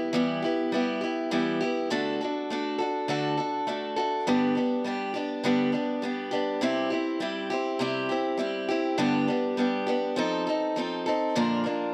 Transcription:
Already playing: B3 E4 G4
0.13 E3 G3 B3 E4 G4
0.42 B3 E4 G4
0.72 G3 B3 E4 G4
1.01 B3 E4 G4
1.31 E3 G3 B3 E4 G4
1.61 B3 E4 G4
1.90 D3 A3 D4 F#4 A4
2.21 D4 F#4 A4
2.50 A3 D4 F#4 A4
2.78 D4 F#4 A4
3.08 D3 A3 D4 F#4 A4
3.37 D4 F#4 A4
3.67 A3 D4 F#4 A4
3.96 D4 F#4 A4
4.27 G2 D3 G3 B3 D4 G4
4.55 G3 B3 D4 G4
4.84 G3 B3 D4 G4
5.14 G3 B3 D4 G4
5.44 G2 D3 G3 B3 D4 G4
5.72 G3 B3 D4 G4
6.02 G3 B3 D4 G4
6.31 G3 B3 D4 G4
6.61 C3 G3 C4 E4 G4
6.90 C4 E4 G4
7.20 G3 C4 E4 G4
7.50 C4 E4 G4
7.79 C3 G3 C4 E4 G4
8.09 C4 E4 G4
8.37 G3 C4 E4 G4
8.69 C4 E4 G4
8.98 G2 D3 G3 B3 D4 G4
9.28 G3 B3 D4 G4
9.57 G3 B3 D4 G4
9.87 G3 B3 D4 G4
10.16 F3 C4 D#4 A4
10.47 C4 D#4 A4
10.76 F3 C4 D#4 A4
11.06 C4 D#4 A4
11.35 A#2 D3 F3 A#3 D4 A#4
11.64 F3 A#3 D4 A#4

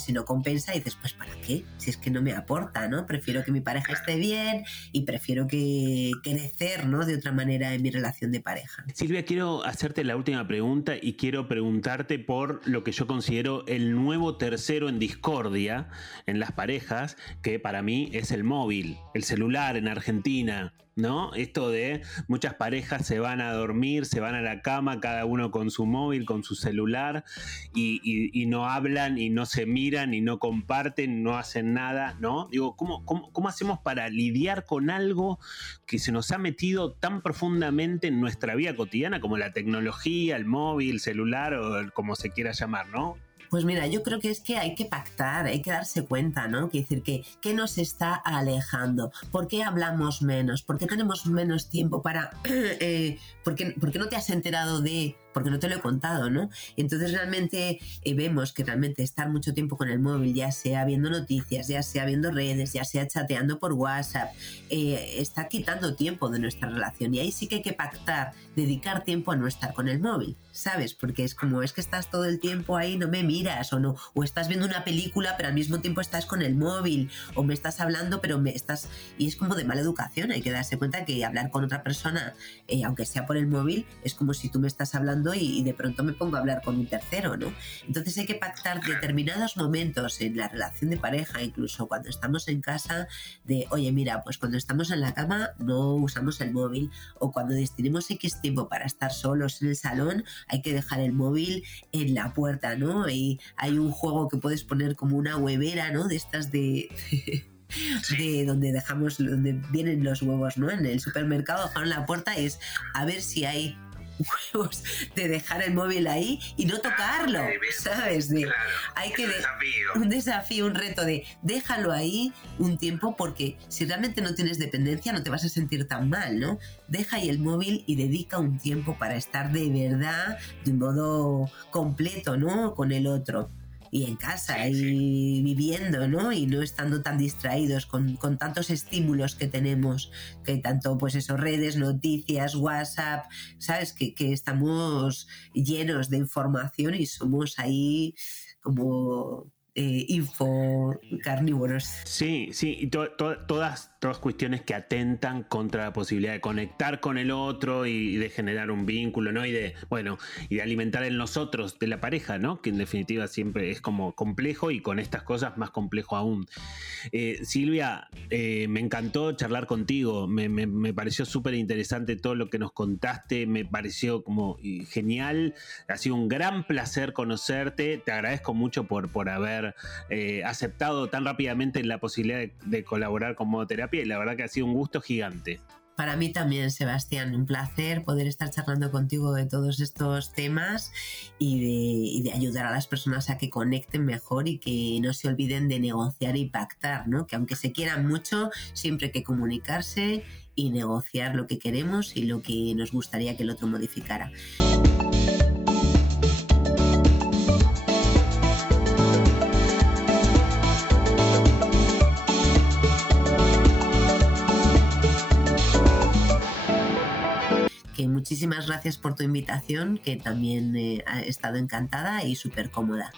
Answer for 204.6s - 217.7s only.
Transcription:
Already playing: A1 F#3 A3 D4 A4
204.73 E5, closed hi-hat
204.84 kick, snare, closed hi-hat
205.00 A5
205.12 A1, open hi-hat
205.28 D5
205.40 D2 D5, kick, closed hi-hat
205.67 F#3 A3 C#4 D4 A4 A5, open hi-hat, high conga
205.83 D2
205.95 D2 E5, kick, snare, closed hi-hat
206.10 closed hi-hat
206.23 A4, open hi-hat, low conga
206.38 closed hi-hat
206.49 D2 F#3 A3 C#4 D4 A4 E5, kick, closed hi-hat
206.65 D5, closed hi-hat
206.77 D2 F#3 A3 D4 A4, open hi-hat
206.92 E5, closed hi-hat
207.04 kick, snare, closed hi-hat
207.20 A5, closed hi-hat
207.32 muted fingered electric bass stroke, open hi-hat, high conga
207.48 F#2 D5
207.60 A1 E4 A4 G5 C#6, kick, closed hi-hat, shaker
207.75 shaker
207.88 G3 A3 C#4 E4 A4 E5, open hi-hat
208.03 A1, shaker
208.15 A1 B4, kick, snare, closed hi-hat, shaker
208.31 closed hi-hat, shaker
208.42 E4, open hi-hat, low conga
208.59 closed hi-hat, shaker
208.70 A1 G3 A3 C#4 E4 A4 B4, kick, closed hi-hat, shaker
208.86 A4, closed hi-hat, shaker
208.97 A2 G3 A3 C#4 E4 A4, open hi-hat, low conga
209.13 B4, closed hi-hat, shaker
209.25 kick, snare, closed hi-hat, shaker
209.41 E5, shaker
209.52 G1, open hi-hat
209.69 A4, shaker
209.79 A1 A4, kick, closed hi-hat, shaker
209.96 shaker
210.07 G3 A3 C#4 E4 A4 E5, open hi-hat, high conga
210.23 A1, shaker
210.35 A1 B4, kick, snare, closed hi-hat, shaker
210.50 closed hi-hat, shaker
210.63 E4, open hi-hat, low conga
210.78 closed hi-hat, shaker
210.90 A1 G3 A3 C#4 E4 A4 B4, kick, closed hi-hat, shaker
211.06 A4, closed hi-hat, shaker
211.17 A2 G3 A3 C#4 E4 A4, open hi-hat
211.33 B4, closed hi-hat, shaker
211.45 kick, snare, closed hi-hat, shaker
211.62 E5, shaker
211.72 G1, open hi-hat, high conga
211.89 A4, shaker
212.00 D2 D4 A4 D5 F#5, kick, closed hi-hat, shaker
212.16 shaker
212.27 F#3 A3 C#4 D4 A4 A5, open hi-hat
212.43 D2, shaker
212.55 D2 E5, kick, snare, closed hi-hat, shaker
212.70 closed hi-hat, shaker
212.83 A4, open hi-hat, low conga
212.98 closed hi-hat, shaker
213.10 D2 F#3 A3 C#4 D4 A4 E5, kick, closed hi-hat, shaker
213.26 D5, closed hi-hat, shaker
213.37 A1 F#3 A3 D4 A4, open hi-hat, low conga
213.53 E5, closed hi-hat, shaker
213.65 kick, snare, closed hi-hat, shaker
213.81 A5, shaker
213.92 A1, open hi-hat
214.08 D5, shaker
214.20 D2 D5, kick, closed hi-hat, shaker
214.35 closed hi-hat, shaker
214.48 F#3 A3 C#4 D4 A4 A5, open hi-hat, high conga
214.63 D2, high conga, shaker
214.75 D2 E5, kick, snare, closed hi-hat, shaker
214.91 closed hi-hat, shaker
215.02 A4, open hi-hat, low conga
215.18 closed hi-hat, shaker
215.31 D2 F#3 A3 C#4 D4 A4 E5, kick, closed hi-hat, shaker
215.46 D5, closed hi-hat, shaker
215.57 A1, open hi-hat
215.73 F#3 A3 C#4 D4 B4 E5, closed hi-hat, shaker
215.85 F#3 A3 C#4 D4 B4, kick, snare, closed hi-hat, shaker
216.01 A1 A5, closed hi-hat, shaker
216.13 open hi-hat, high conga
216.28 D5, closed hi-hat, shaker
216.41 E4 A4 C#5 G5, downlifter
216.68 G3 A3 C#4 E4 A4 E5
216.96 B4
217.24 E4
217.40 B4
217.50 G3 A3 C#4 E4 A4 B4

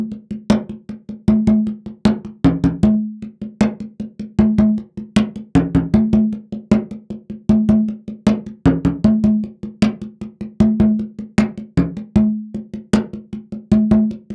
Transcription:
0.12 high conga
0.31 high conga
0.50 high conga
0.69 high conga
0.89 high conga
1.09 high conga
1.28 high conga
1.47 high conga
1.67 high conga
1.86 high conga
2.05 high conga
2.25 high conga
2.44 high conga, low conga
2.64 high conga, low conga
2.83 high conga
3.22 high conga
3.42 high conga
3.61 high conga
3.80 high conga
4.00 high conga
4.19 high conga
4.39 high conga
4.58 high conga
4.78 high conga
4.97 high conga
5.16 high conga
5.36 high conga
5.55 high conga, low conga
5.75 high conga, low conga
5.94 high conga
6.13 high conga
6.33 high conga
6.52 high conga
6.71 high conga
6.91 high conga
7.10 high conga
7.30 high conga
7.49 high conga
7.69 high conga
7.88 high conga
8.08 high conga
8.27 high conga
8.46 high conga
8.66 high conga, low conga
8.85 high conga, low conga
9.04 high conga
9.24 high conga
9.44 high conga
9.63 high conga
9.82 high conga
10.02 high conga
10.21 high conga
10.41 high conga
10.60 high conga
10.80 high conga
10.99 high conga
11.19 high conga
11.38 high conga
11.58 high conga
11.77 high conga, low conga
11.97 high conga
12.16 high conga
12.54 high conga
12.74 high conga
12.93 high conga
13.13 high conga
13.33 high conga
13.52 high conga
13.72 high conga
13.91 high conga
14.11 high conga
14.30 high conga

